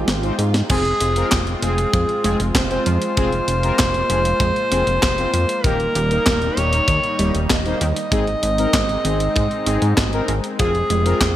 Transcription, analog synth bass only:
0.08 G#1
0.39 G#2
0.70 F1
1.01 F1
1.32 F1
1.62 F1
1.94 F2
2.24 F1
2.40 F1
2.55 F1
2.86 F2
3.17 F1
3.48 F1
3.80 F1
4.10 F1
4.40 F2
4.72 F1
4.87 F1
5.03 F1
5.34 F2
5.64 D#1
5.96 D#1
6.27 D#1
6.57 D#1
6.88 D#2
7.19 D#1
7.35 D#1
7.50 D#1
7.81 D#2
8.12 G#1
8.43 G#1
8.73 G#1
9.05 G#1
9.36 G#2
9.67 G#1
9.82 G#2
9.98 G#1
10.28 G#1
10.60 F1
10.90 F1
11.21 F1

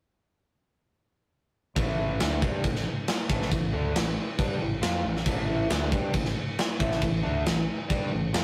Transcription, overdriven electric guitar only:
1.76 A2 E3 A3
2.20 D3 A3 D4
2.42 G3 D4 G4
2.64 A2 E3
3.29 A2 E3 A3
3.51 A2 E3
3.72 D3 A3 D4
3.94 A2 E3
4.39 G3 D4 G4
4.60 A2 E3
4.81 F3 C4 F4
5.04 A2 E3
5.25 A2 E3 A3
5.69 D3 A3 D4
5.90 G3 D4 G4
6.13 A2 E3
6.79 A2 E3 A3
7.01 A2 E3
7.22 D3 A3 D4
7.45 A2 E3
7.89 G3 D4 G4
8.12 A2 E3
8.33 F3 C4 F4

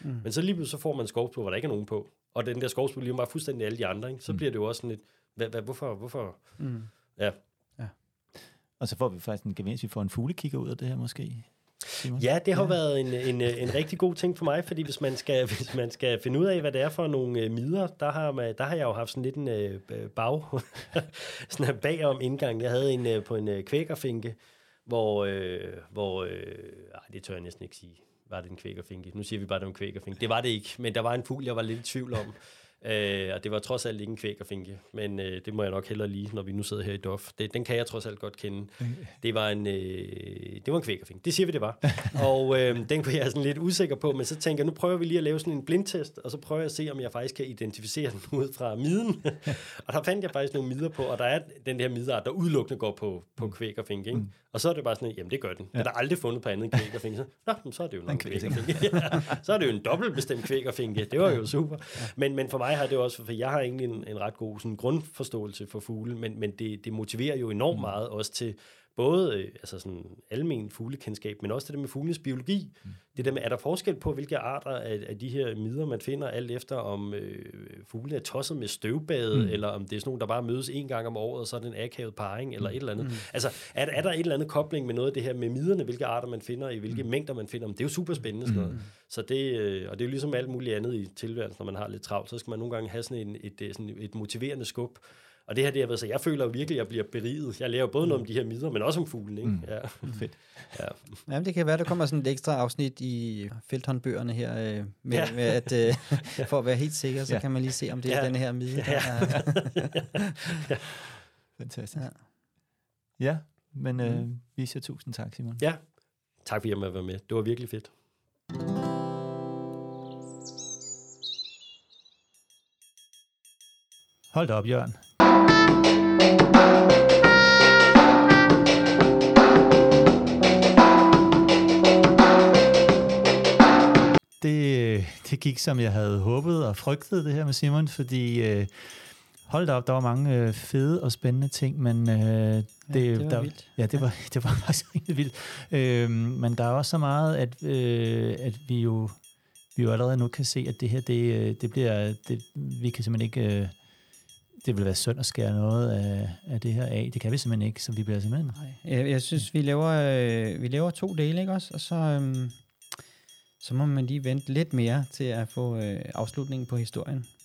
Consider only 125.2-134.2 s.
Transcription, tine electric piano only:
Already playing: E2 G3 E4
126.19 F#3
126.54 F#3
126.89 C5
127.24 C2
127.59 C3
127.96 D4
128.99 C3
129.36 C3
129.71 C5
130.07 E2
130.41 F#3
130.78 E4
131.83 F#3
132.19 F#3
132.53 C5
132.88 C2
133.24 C3
133.60 D4

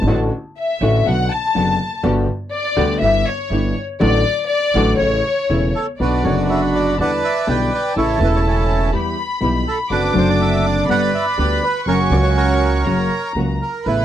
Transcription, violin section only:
0.59 E5
1.07 F#5
1.31 A5
2.52 D5
3.01 E5
3.27 C#5
4.00 D5
4.49 D5
4.99 C#5
6.00 D5
6.50 B5
6.99 A5
7.48 G5
7.95 A5
8.93 B5
9.90 D6
10.88 B5
11.87 C#6
12.86 A#5
13.85 B5

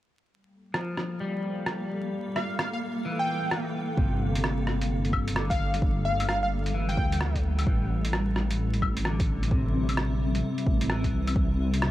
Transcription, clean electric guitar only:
0.74 F3
1.20 G3
3.05 E3
3.97 C3
5.36 D3
6.74 E3
7.67 E3
9.05 D3
9.51 C3
10.89 E3

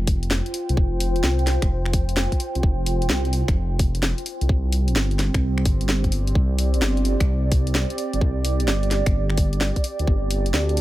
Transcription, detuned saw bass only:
Already playing: F1
0.69 C2
0.77 F1
1.16 D#1
1.24 C2
1.62 F1
2.55 C2
2.63 F1
3.02 D#1
3.10 C2
3.48 F1
4.41 C2
4.49 C2
4.88 A#1
4.96 G1
5.34 C2
5.66 G1
6.35 C2
6.74 A#1
6.82 G1
7.21 C2
8.14 G1
8.21 C2
8.60 A#1
8.68 G1
9.07 G1
10.00 D2
10.07 G1
10.46 F1
10.54 D2

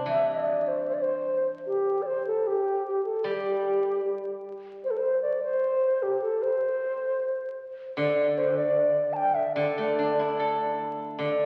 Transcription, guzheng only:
Already playing: G3 C4 D4
0.06 E3
3.24 G3
7.97 D3
9.56 D3
9.78 A3
9.99 D4
10.19 E4
10.39 A4
11.19 D3

